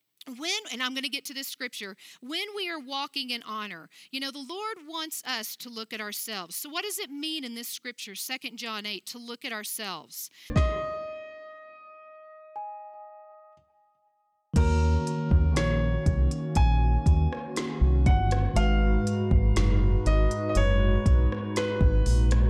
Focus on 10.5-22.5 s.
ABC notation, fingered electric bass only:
X:1
M:4/4
L:1/16
Q:1/4=60
K:Ebm
V:1 name="Fingered electric bass" clef=bass
z16 | E,,2 z E,, B,,,2 =C,, z B,,,2 E,, z2 C,, =G,,,2 | A,,,2 z A,,, G,,,2 A,,, z G,,,2 C,, z2 A,,, B,,,2 |]